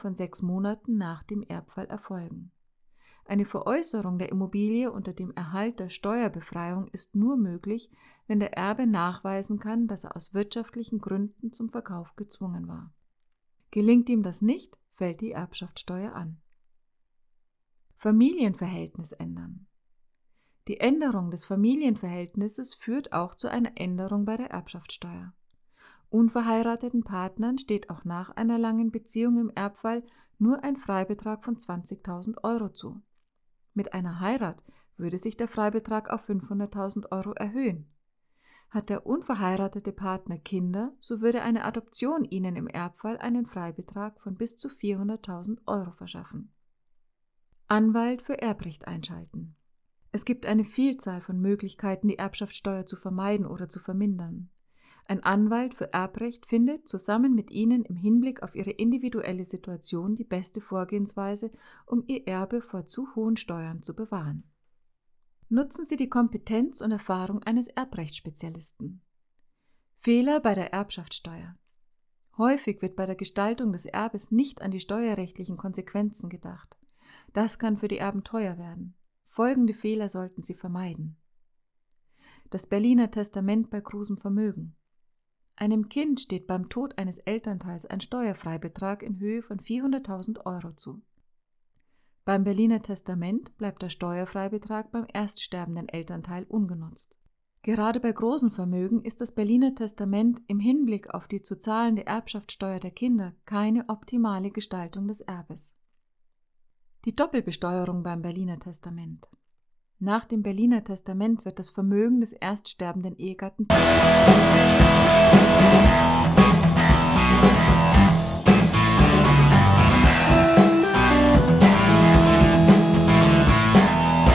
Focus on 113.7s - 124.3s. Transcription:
113.73 E1 E3 G#3 B3 E4, open hi-hat
113.78 tambourine
113.91 tambourine
113.99 E1 E3 G#3 B3 E4, open hi-hat, tambourine
114.18 tambourine
114.26 E1 E3 G#3 B3 E4, snare, open hi-hat, tambourine
114.41 tambourine
114.53 E3 G#3 B3 E4, open hi-hat, tambourine
114.67 tambourine
114.79 E1 E3 G#3 B3 E4, kick, open hi-hat, tambourine
114.92 tambourine
115.04 E1 E3 G#3 B3 E4, open hi-hat, tambourine
115.20 tambourine
115.30 E1 E3 G#3 B3, snare, open hi-hat, tambourine
115.34 E4
115.44 tambourine
115.56 E1 E3 G#3, tambourine
115.60 B3 E4, snare
115.71 snare, tambourine
115.84 E1 E2, kick, open hi-hat, tambourine
116.09 tambourine
116.23 E1 E2
116.35 B1 B2, snare, open hi-hat, tambourine
116.50 E1 E2, snare
116.62 E1 E2, tambourine
116.75 E1 E2
116.89 kick, open hi-hat, tambourine
117.15 B1 B2, tambourine
117.30 snare
117.41 snare, open hi-hat, tambourine
117.54 E1 E2
117.68 kick
117.94 G1 G2, kick, open hi-hat, tambourine
118.07 E1 E2
118.21 tambourine
118.46 A#1 A#2, snare, open hi-hat, tambourine
118.60 E1 E2, snare
118.72 A1 A2, tambourine
118.99 D2 D3, kick, snare, tambourine
119.13 snare
119.24 B1 B2, high tom, tambourine
119.38 high tom
119.50 G1 G2, mid tom, tambourine
119.65 mid tom
119.77 A1 A2, floor tom
119.90 B1 B2, floor tom
120.03 E1 E2, kick, crash
120.27 D#4, kick, open hi-hat, tambourine
120.31 E4
120.42 muted overdriven electric guitar stroke, muted fingered electric bass stroke, tambourine
120.55 snare, open hi-hat, tambourine
120.69 tambourine
120.82 G4, open hi-hat
120.94 B1 B2, tambourine
121.07 D4, open hi-hat, tambourine
121.34 E1 E2 B3, kick, open hi-hat, tambourine
121.48 E1 E2
121.59 E1 E2 G3, snare, open hi-hat, tambourine
121.73 A1 A2, tambourine
121.87 E3 G#3, open hi-hat, tambourine
122.00 E1 E2
122.14 kick, open hi-hat
122.26 D2 D3
122.40 kick, open hi-hat, tambourine
122.53 E1 E2, tambourine
122.65 muted fingered electric bass stroke, muted overdriven electric guitar stroke, snare, open hi-hat, tambourine
122.81 tambourine
122.92 E1 E2, open hi-hat
123.07 A1 A2, tambourine
123.20 D2 D3, open hi-hat, tambourine
123.47 A1 A2, kick, open hi-hat, tambourine
123.73 E1 E2, snare, open hi-hat, tambourine
123.86 tambourine
124.01 open hi-hat, tambourine
124.26 E1 E2, kick, crash

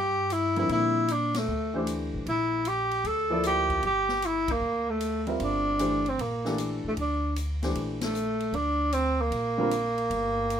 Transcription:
Already playing: G2 G4
0.30 E4, hi-hat pedal, ride
0.56 D3 F3 G3 C4 E4 A#4, ride
0.69 A#2 E4, ride
1.08 D4, hi-hat pedal, ride
1.34 A3, snare, ride
1.48 D2
1.74 E3 A3 D4 G4 C5
1.87 hi-hat pedal, ride
2.14 A1
2.26 A#1 E4, ride
2.65 G4, hi-hat pedal, ride
2.91 ride
3.04 D2 A4, ride
3.30 F3 A#3 E4 A4 D5
3.43 G4, hi-hat pedal, ride
3.70 kick, ride
3.83 G1 G4, ride
4.09 snare
4.22 E4, hi-hat pedal, ride
4.48 A#3, kick, ride
4.61 D2
4.90 A3
5.00 hi-hat pedal, ride
5.27 G3 C4 F4 A#4 E5, ride
5.40 G1 D4, ride
5.79 E3 A3 D4 G4 C5, hi-hat pedal, ride
6.06 C4, ride
6.18 A#1 A#3, ride
6.45 E3 A3 D4 G4 A4, snare
6.58 hi-hat pedal, ride
6.84 A1 A3
6.97 D2 D4, ride
7.36 hi-hat pedal, ride
7.62 E3 A3 D4 G4 C5, snare, ride
7.74 A#1, ride
8.01 A3, snare, ride
8.14 hi-hat pedal
8.40 ride
8.53 D2 D4, ride
8.92 C4, hi-hat pedal, ride
9.21 A#3
9.31 A#1, ride
9.58 D3 G3 C4 F4 A#4
9.71 hi-hat pedal, ride
9.98 ride
10.10 G1, ride
10.50 hi-hat pedal, ride

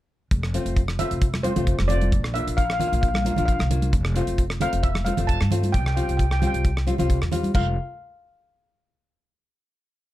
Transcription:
0.31 F1, kick, closed hi-hat
0.43 cross-stick
0.54 A3 C4 F4, closed hi-hat
0.65 F1, closed hi-hat
0.76 kick, closed hi-hat
0.88 cross-stick
0.99 A3 C4 F4 E5, closed hi-hat, low conga
1.11 F1, closed hi-hat
1.22 kick, closed hi-hat
1.34 cross-stick, high conga
1.43 A3 C4 F4 C5, closed hi-hat, high conga
1.56 F1 A3 C4 F4, closed hi-hat, low conga
1.67 kick, closed hi-hat
1.79 F1, cross-stick, high conga
1.88 A3 C4 F4 D5, closed hi-hat, low conga
2.01 closed hi-hat, high conga
2.12 A#1, kick, closed hi-hat
2.24 cross-stick
2.34 A#3 D4 F4 E5, closed hi-hat
2.47 A#1, closed hi-hat
2.57 F5, kick, closed hi-hat
2.65 F5
2.70 F5, cross-stick
2.79 A#3 D4 F4 F5, closed hi-hat, low conga
2.88 F5
2.92 A#1 F5, closed hi-hat
3.01 F5, kick, closed hi-hat
3.08 F5
3.14 F5, cross-stick, high conga
3.22 A#3 D4 F4 F5, closed hi-hat, high conga
3.31 F5
3.36 A#1 A#3 D4 F4 F5, closed hi-hat, low conga
3.45 F5, kick, closed hi-hat
3.52 F5
3.59 C2, cross-stick, high conga
3.71 A#3 D4 F4, closed hi-hat, low conga
3.82 closed hi-hat, high conga
3.93 F1, kick, closed hi-hat
4.05 cross-stick
4.16 A3 C4 F4, closed hi-hat
4.27 F1, closed hi-hat
4.38 kick, closed hi-hat
4.50 cross-stick
4.61 A3 C4 F4 F5, closed hi-hat, low conga
4.73 F1, closed hi-hat
4.83 E5, kick, closed hi-hat
4.95 cross-stick, high conga
5.05 A3 C4 F4 F5, closed hi-hat, high conga
5.17 F1 A3 C4 F4, closed hi-hat, low conga
5.27 A5, kick, closed hi-hat
5.40 G2, cross-stick, high conga
5.50 A3 C4 F4, closed hi-hat, low conga
5.63 closed hi-hat, high conga
5.72 C2 G5, kick, closed hi-hat
5.79 G5
5.86 G5, cross-stick
5.95 G3 C4 F4 G5, closed hi-hat
6.03 G5
6.08 C2 G5, closed hi-hat
6.17 G5, kick, closed hi-hat
6.24 G5
6.31 G5, cross-stick
6.40 G3 C4 F4 G5, closed hi-hat, high conga, low conga
6.47 G5
6.54 C2, closed hi-hat
6.65 kick, closed hi-hat
6.77 cross-stick
6.87 G3 C4 F4, closed hi-hat, high conga
6.98 C2 G3 C4 F4, closed hi-hat, low conga
7.10 kick, closed hi-hat
7.22 E2, cross-stick
7.31 G3 C4 F4, closed hi-hat, low conga
7.43 closed hi-hat, high conga
7.54 F1 A3 C4 F4 F5, kick, crash, high conga

